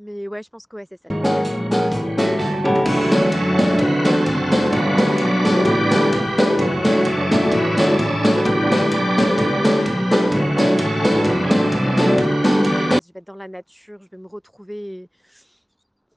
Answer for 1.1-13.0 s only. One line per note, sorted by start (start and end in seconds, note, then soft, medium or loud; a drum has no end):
1.10 1.38 G#1 medium
1.10 1.67 G#2 medium
1.10 1.67 F#3 soft
1.10 1.67 A#3 soft
1.10 1.68 C#4 soft
1.24 1.37 C#4 medium
1.24 1.38 G#4 medium
1.24 1.38 A#4 medium
1.24 1.38 F#5 medium
1.24 snare medium
1.24 closed hi-hat medium
1.44 1.85 A#1 medium
1.44 closed hi-hat medium
1.71 1.84 C#4 medium
1.71 1.85 G#4 medium
1.71 1.85 A#4 medium
1.71 1.85 F#5 medium
1.71 snare medium
1.71 closed hi-hat medium
1.92 2.32 A1 medium
1.92 2.61 A2 medium
1.92 2.61 G3 medium
1.92 2.61 B3 soft
1.92 2.62 C#4 medium
1.92 kick loud
1.92 closed hi-hat medium
2.17 2.31 C#4 medium
2.17 2.38 F#4 medium
2.17 2.31 G4 medium
2.17 2.32 A4 medium
2.17 2.32 E5 medium
2.17 snare loud
2.17 closed hi-hat medium
2.39 2.61 G1 medium
2.39 2.64 F#4 medium
2.39 2.64 A4 medium
2.39 kick medium
2.39 snare soft
2.64 2.82 C#2 medium
2.64 2.78 C#4 medium
2.64 3.09 E4 soft
2.64 3.09 G4 medium
2.64 2.78 G4 medium
2.64 2.78 A4 medium
2.64 2.79 F#5 medium
2.64 mid tom medium
2.75 floor tom medium
2.85 3.08 D2 medium
2.85 3.55 D3 medium
2.85 3.75 E3 medium
2.85 3.75 F#3 medium
2.85 3.75 A3 medium
2.85 3.33 C#4 medium
2.85 3.32 F#4 medium
2.85 kick loud
2.85 crash loud
3.12 3.30 E2 medium
3.12 3.25 A3 medium
3.12 3.25 C#4 medium
3.12 3.25 D4 medium
3.12 3.26 F#4 medium
3.12 3.26 C#5 medium
3.12 snare loud
3.12 ride bell medium
3.32 3.79 F#2 medium
3.32 3.77 C#4 medium
3.32 3.76 F#4 medium
3.32 3.81 A4 medium
3.32 ride bell medium
3.58 3.65 A3 medium
3.58 3.65 C#4 medium
3.58 3.65 D4 medium
3.58 3.65 F#4 medium
3.58 3.66 D5 medium
3.58 kick medium
3.58 snare loud
3.58 ride bell medium
3.69 3.79 A3 medium
3.69 3.79 C#4 medium
3.69 3.79 D4 medium
3.69 3.80 F#4 medium
3.69 3.80 E5 medium
3.79 4.01 D2 loud
3.79 4.48 D3 medium
3.79 4.12 E3 medium
3.79 4.12 F#3 medium
3.79 4.05 C4 medium
3.79 4.05 F#4 medium
3.79 4.07 B4 loud
3.79 kick loud
3.79 ride bell medium
4.05 4.23 E2 loud
4.05 4.18 A3 medium
4.05 4.69 C4 medium
4.05 4.19 C4 medium
4.05 4.19 D4 medium
4.05 4.69 F#4 medium
4.05 4.19 F#4 medium
4.05 4.75 A4 loud
4.05 4.19 C5 medium
4.05 snare loud
4.05 ride bell medium
4.26 4.66 F#1 medium
4.26 kick medium
4.26 ride bell medium
4.52 4.58 A3 medium
4.52 4.59 C4 medium
4.52 4.59 D4 medium
4.52 4.59 F#4 medium
4.52 4.59 C5 medium
4.52 snare loud
4.52 ride bell soft
4.62 4.72 A3 medium
4.62 4.72 C4 medium
4.62 4.73 D4 medium
4.62 4.73 F#4 medium
4.62 4.73 C5 medium
4.72 4.95 G1 loud
4.72 5.41 G2 medium
4.72 5.41 F#3 medium
4.72 5.41 A3 medium
4.72 5.42 B3 medium
4.72 5.41 C#4 medium
4.72 5.62 D4 medium
4.72 5.18 F#4 medium
4.72 5.16 B4 loud
4.72 kick loud
4.72 ride bell medium
4.98 5.16 D2 medium
4.98 5.12 A3 medium
4.98 5.12 C#4 medium
4.98 5.12 F#4 medium
4.98 5.12 G4 medium
4.98 5.12 B4 medium
4.98 snare loud
4.98 ride bell medium
5.18 5.59 B1 medium
5.18 5.62 F#4 medium
5.18 5.63 B4 medium
5.18 5.66 D5 loud
5.18 ride bell medium
5.45 5.51 A3 medium
5.45 5.52 C#4 medium
5.45 5.52 F#4 medium
5.45 5.52 G4 medium
5.45 5.52 A4 medium
5.45 kick medium
5.45 snare loud
5.45 ride bell medium
5.55 5.65 A3 medium
5.55 5.66 C#4 medium
5.55 5.66 F#4 medium
5.55 5.66 G4 medium
5.55 5.66 B4 medium
5.65 5.87 A1 loud
5.65 6.35 A2 medium
5.65 5.98 D3 medium
5.65 5.99 G3 medium
5.65 5.99 B3 medium
5.65 6.55 G4 medium
5.65 6.56 B4 medium
5.65 6.10 D5 loud
5.65 kick loud
5.65 ride bell medium
5.91 6.09 G1 medium
5.91 6.05 A3 medium
5.91 6.05 D4 medium
5.91 6.05 E4 medium
5.91 6.05 G4 medium
5.91 6.06 B4 medium
5.91 snare loud
5.91 ride bell medium
6.12 6.52 E1 loud
6.12 kick medium
6.12 ride bell medium
6.38 6.45 A3 medium
6.38 6.45 D4 medium
6.38 6.45 E4 medium
6.38 6.46 G4 medium
6.38 6.46 B4 loud
6.38 snare loud
6.38 ride bell soft
6.49 6.59 A3 medium
6.49 6.59 D4 medium
6.49 6.59 E4 medium
6.49 6.60 G4 medium
6.49 6.60 B4 medium
6.58 6.81 F#1 loud
6.58 7.28 E3 medium
6.58 7.28 F#3 medium
6.58 7.49 A3 medium
6.58 7.06 C#4 medium
6.58 7.08 F#4 medium
6.58 kick loud
6.58 ride bell medium
6.85 7.02 E1 medium
6.85 6.98 A3 medium
6.85 6.98 D4 medium
6.85 6.99 E4 medium
6.85 6.99 F#4 medium
6.85 6.99 C#5 medium
6.85 snare loud
6.85 ride bell medium
7.05 7.45 F#1 medium
7.05 7.52 C#4 medium
7.05 7.52 D4 medium
7.05 7.54 A4 loud
7.05 ride bell medium
7.31 7.38 A3 medium
7.31 7.38 D4 medium
7.31 7.39 E4 medium
7.31 7.39 F#4 medium
7.31 7.39 E5 medium
7.31 kick medium
7.31 snare loud
7.31 ride bell medium
7.42 7.56 A3 medium
7.42 7.56 D4 medium
7.42 7.56 E4 medium
7.42 7.57 F#4 medium
7.42 7.57 E5 medium
7.51 7.74 A1 loud
7.51 7.75 E3 medium
7.51 7.76 F#3 soft
7.51 7.76 C#4 medium
7.51 7.78 D4 medium
7.51 8.42 E4 medium
7.51 7.77 B4 loud
7.51 kick loud
7.51 ride bell medium
7.77 7.96 G1 loud
7.77 7.91 A3 medium
7.77 8.41 C#4 medium
7.77 7.91 D4 medium
7.77 8.42 D4 medium
7.77 7.92 E4 medium
7.77 7.92 F#4 medium
7.77 8.48 A4 loud
7.77 7.92 C#5 medium
7.77 snare loud
7.77 ride bell medium
7.99 8.39 A1 loud
7.99 kick medium
7.99 ride bell medium
8.24 8.31 A3 medium
8.24 8.31 D4 medium
8.24 8.32 E4 medium
8.24 8.32 F#4 medium
8.24 8.32 C#5 medium
8.24 snare loud
8.24 ride bell medium
8.35 8.45 A3 medium
8.35 8.45 D4 medium
8.35 8.46 E4 medium
8.35 8.46 F#4 medium
8.35 8.46 B4 medium
8.44 8.73 A1 loud
8.44 9.14 A2 medium
8.44 8.77 D3 medium
8.44 8.77 G3 medium
8.44 8.78 B3 medium
8.44 9.34 D4 medium
8.44 8.90 G4 medium
8.44 8.91 B4 loud
8.44 kick loud
8.44 ride bell medium
8.71 8.89 G1 loud
8.71 8.84 A3 medium
8.71 8.84 D4 medium
8.71 8.85 E4 medium
8.71 8.85 G4 medium
8.71 8.85 B4 medium
8.71 snare loud
8.71 ride bell medium
8.91 9.32 B1 medium
8.91 9.38 G4 medium
8.91 9.38 B4 medium
8.91 9.37 D5 loud
8.91 ride bell medium
9.17 9.24 A3 medium
9.17 9.25 D4 medium
9.17 9.25 E4 medium
9.17 9.25 G4 medium
9.17 9.25 C#5 medium
9.17 kick medium
9.17 snare loud
9.17 ride bell medium
9.28 9.42 A3 medium
9.28 9.42 D4 medium
9.28 9.43 E4 medium
9.28 9.43 G4 medium
9.28 9.43 B4 medium
9.38 9.60 C#2 loud
9.38 9.62 D3 medium
9.38 9.62 G3 soft
9.38 9.62 B3 medium
9.38 10.28 G4 medium
9.38 10.28 B4 medium
9.38 9.82 D5 loud
9.38 kick loud
9.38 ride bell medium
9.64 9.82 D2 medium
9.64 9.78 A3 medium
9.64 9.78 D4 medium
9.64 9.78 E4 medium
9.64 9.78 G4 medium
9.64 9.79 C#5 medium
9.64 snare loud
9.64 ride bell medium
9.86 10.32 B1 medium
9.86 kick medium
9.86 ride bell medium
10.11 10.18 A3 medium
10.11 10.18 D4 medium
10.11 10.18 E4 medium
10.11 10.18 G4 medium
10.11 10.19 B4 loud
10.11 snare loud
10.11 ride bell medium
10.22 10.32 A3 medium
10.22 10.32 D4 medium
10.22 10.32 E4 medium
10.22 10.32 G4 medium
10.22 10.33 B4 medium
10.31 10.58 D2 medium
10.31 11.01 D3 medium
10.31 10.64 E3 medium
10.31 10.64 F#3 soft
10.31 11.21 A3 medium
10.31 10.65 C#4 medium
10.31 10.78 F#4 medium
10.31 kick loud
10.31 ride bell medium
10.57 10.75 B1 medium
10.57 10.71 A3 medium
10.57 10.71 D4 medium
10.57 10.71 E4 medium
10.57 10.71 F#4 medium
10.57 10.72 C#5 medium
10.57 snare loud
10.57 ride bell medium
10.78 11.18 A1 medium
10.78 11.22 C#4 medium
10.78 11.22 F#4 medium
10.78 11.26 A4 loud
10.78 ride bell medium
11.03 11.10 A3 medium
11.03 11.11 D4 medium
11.03 11.11 E4 medium
11.03 11.11 F#4 medium
11.03 11.11 B4 medium
11.03 kick medium
11.03 snare loud
11.03 ride bell medium
11.14 11.24 A3 medium
11.14 11.25 D4 medium
11.14 11.25 E4 medium
11.14 11.25 F#4 medium
11.14 11.25 A4 medium
11.24 11.47 F#1 loud
11.24 12.14 E3 medium
11.24 12.14 F#3 medium
11.24 11.51 C4 medium
11.24 11.51 D4 medium
11.24 11.44 B4 loud
11.24 kick loud
11.24 ride bell medium
11.44 11.51 G#4 medium
11.50 11.69 A1 loud
11.50 11.64 A3 medium
11.50 11.64 C4 medium
11.50 12.14 C4 medium
11.50 11.64 D4 medium
11.50 12.14 D4 medium
11.50 11.64 F#4 medium
11.50 12.20 A4 loud
11.50 11.64 C5 medium
11.50 snare loud
11.50 ride bell medium
11.72 12.11 C2 loud
11.72 kick loud
11.72 ride bell medium
11.97 12.04 A3 medium
11.97 12.04 C4 medium
11.97 12.04 D4 medium
11.97 12.05 F#4 medium
11.97 12.05 A4 medium
11.97 snare loud
11.97 ride bell medium
12.08 12.18 A3 medium
12.08 12.18 C4 medium
12.08 12.18 D4 medium
12.08 12.19 F#4 medium
12.08 12.19 D5 medium
12.18 12.40 D2 loud
12.18 12.87 D3 medium
12.18 12.65 F#4 medium
12.18 12.99 G4 medium
12.18 12.62 B4 loud
12.18 kick loud
12.18 ride bell medium
12.43 12.62 G2 medium
12.43 12.57 G3 medium
12.43 12.57 B3 medium
12.43 12.57 D4 medium
12.43 12.58 F#4 medium
12.43 12.58 A4 medium
12.43 snare loud
12.43 ride bell medium
12.64 12.99 E2 medium
12.64 12.99 F#4 medium
12.64 12.99 B4 medium
12.64 12.99 D5 loud
12.64 ride bell medium
12.90 12.99 F#3 medium
12.90 12.97 G3 medium
12.90 12.99 A3 medium
12.90 12.97 B3 medium
12.90 12.99 B3 medium
12.90 12.97 D4 medium
12.90 12.98 F#4 medium
12.90 12.98 B4 medium
12.90 kick medium
12.90 snare loud
12.90 ride bell medium